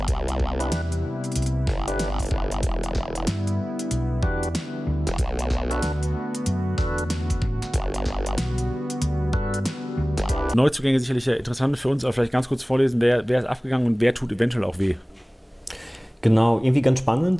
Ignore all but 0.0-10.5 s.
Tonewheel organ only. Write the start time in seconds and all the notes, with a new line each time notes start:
0.60 D4 E4 G4 B4
1.87 D4 E4 G4 B4
4.22 D4 F#4 G4 B4
5.70 D4 F#4 A4 B4
6.78 D4 F#4 A4 B4
9.33 D4 F#4 A4 B4
10.29 D4 E4 G4 B4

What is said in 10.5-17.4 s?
Neuzugänge sicherlich ja interessant für uns, aber vielleicht ganz kurz vorlesen, wer, wer ist abgegangen und wer tut eventuell auch weh? Genau, irgendwie ganz spannend,